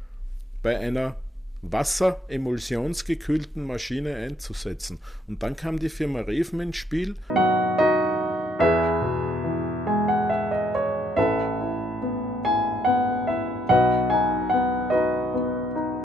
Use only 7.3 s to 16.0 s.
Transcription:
Already playing: B2 F#3 B3 D#4 D#5
7.34 F#3 F#4 F#5
7.78 D#4 F#4 D#5
8.59 E2 E4 G#4 B4 E5
9.02 B2
9.44 E3
9.86 G#3 G#5
10.08 F#5
10.30 E5
10.51 D#5
10.75 C#5
11.17 A1 A2 A4 B4 E5
11.61 E4
12.02 B3
12.45 E4 G#5
12.85 B3 F#5
13.27 E4 E5
13.69 B1 B2 B4 D#5 F#5
14.10 D#4 G#5
14.50 B3 F#5
14.90 F#4 B4 D#5
14.94 D#4
15.34 B3
15.75 D#4

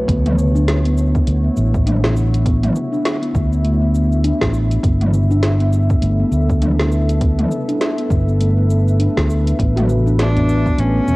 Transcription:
Already playing: B3 A4 C#5
0.08 D2 D3 B3, kick, closed hi-hat, cabasa
0.26 closed hi-hat, mid tom
0.35 E4, cabasa
0.55 D4, cabasa
0.68 snare, closed hi-hat, cabasa
0.78 F#4
0.85 B3 E5, closed hi-hat
0.98 cabasa
1.15 B3, kick, cabasa
1.27 D2 A3, closed hi-hat, cabasa
1.44 B3
1.57 A1 B3, cabasa
1.74 kick, cabasa
1.86 D4, closed hi-hat, mid tom, cabasa
2.04 snare
2.16 cabasa
2.34 closed hi-hat, cabasa
2.45 B3, kick, closed hi-hat, cabasa
2.63 closed hi-hat, mid tom
2.76 cabasa
2.92 D4, cabasa
3.05 snare, closed hi-hat, cabasa
3.22 B3, closed hi-hat
3.35 D2, kick, cabasa
3.52 B3, cabasa
3.65 A3, closed hi-hat, cabasa
3.82 B3
3.95 B3, cabasa
4.12 cabasa
4.24 D4, closed hi-hat, cabasa
4.41 A1, kick, snare
4.54 cabasa
4.71 closed hi-hat, cabasa
4.83 G1 G3 B3, kick, closed hi-hat, cabasa
5.01 closed hi-hat, mid tom
5.14 cabasa
5.31 D4, cabasa
5.43 snare, closed hi-hat, cabasa
5.60 B3, closed hi-hat
5.68 A4
5.73 cabasa
5.90 B3, kick, cabasa
6.02 G1 A3, closed hi-hat, cabasa
6.20 B3
6.25 B4
6.32 D2 B3, cabasa
6.50 kick, cabasa
6.62 D4, closed hi-hat, mid tom, cabasa
6.79 snare
6.92 cabasa
7.09 closed hi-hat, cabasa
7.21 B3, kick, closed hi-hat, cabasa
7.39 closed hi-hat, mid tom
7.51 cabasa
7.69 D4, closed hi-hat, cabasa
7.81 snare, closed hi-hat, cabasa
7.98 B3, closed hi-hat
8.10 G1, kick, cabasa
8.28 B3, cabasa
8.40 A3, closed hi-hat, cabasa
8.57 B3
8.70 B3, cabasa
8.88 cabasa
8.99 D4, closed hi-hat, cabasa
9.17 D2, kick, snare
9.30 cabasa
9.47 closed hi-hat, cabasa
9.59 A1 A2 B3, kick, closed hi-hat, cabasa
9.76 F#4, closed hi-hat, mid tom
9.85 G3, cabasa
9.90 A3
10.06 D4, cabasa
10.19 D4, snare, closed hi-hat, cabasa
10.36 B3, closed hi-hat, udu
10.49 cabasa
10.59 E5
10.66 B3, kick, cabasa
10.78 A1 A3 C#4, closed hi-hat, cabasa
10.95 B3
11.08 E1 B3, cabasa

